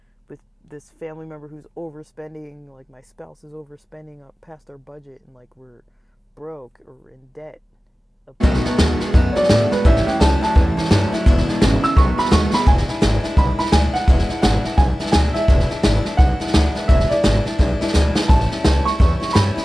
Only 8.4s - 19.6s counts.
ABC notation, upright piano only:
X:1
M:4/4
L:1/8
Q:"Swing" 1/4=170
K:Emix
V:1 name="Upright piano"
[^df] z4 [c=d] d B | e =g a a4- a | z3 e' c' b c' b | g4 b b g f- |
f2 f2 g2 g e- | e4 f4 | e d6 z | a3 c'3 b2 |]